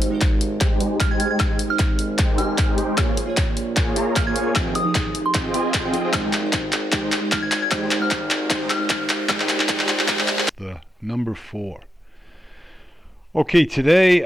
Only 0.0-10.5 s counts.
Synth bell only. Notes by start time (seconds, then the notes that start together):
1.00 F6
1.11 G#6
1.20 G#6
1.31 G#6
1.70 F6
2.38 F6
4.16 F6
4.27 G#6
4.75 D#6
5.26 C6
7.32 F6
7.42 G#6
7.52 G#6
7.62 G#6
8.02 F6
8.70 F6